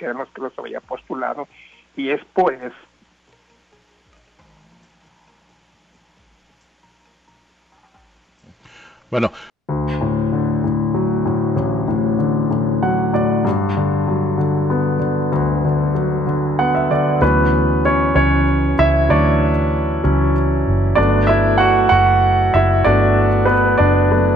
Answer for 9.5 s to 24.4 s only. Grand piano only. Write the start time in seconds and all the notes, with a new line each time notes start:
9.69 D2
10.01 A2
10.32 D3
10.64 A2
10.94 F#3
11.25 A2
11.56 A1
11.88 A2
12.19 D3
12.51 A2
12.83 F#3 F#5
13.13 A2 D5
13.45 G2
13.77 D3
14.08 F#3
14.38 D3
14.70 B3
15.00 D3
15.32 D2
15.65 D3
15.95 F#3
16.27 D3
16.59 B3 F#5
16.75 E5
16.91 D3 D5
17.21 E3 F#3 B3 C#4 B4
17.85 C#4 C#5
18.14 E3 F#3 C#4 C#5
18.79 E4 E5
19.08 E3 F#3 D4 C#5 D5
20.04 E3 F#3 C#4
20.95 F#3 A3 B3 D4 D5
21.27 E4 E5
21.58 F#4 F#5
21.89 F#4 F#5
22.54 E4 E5
22.84 F#3 A3 B3 D4 D5
23.45 B3 B4
23.78 D4 D5
24.11 F#3 A3 B3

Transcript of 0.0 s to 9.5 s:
eran los que los había postulado, y es por eso Bueno,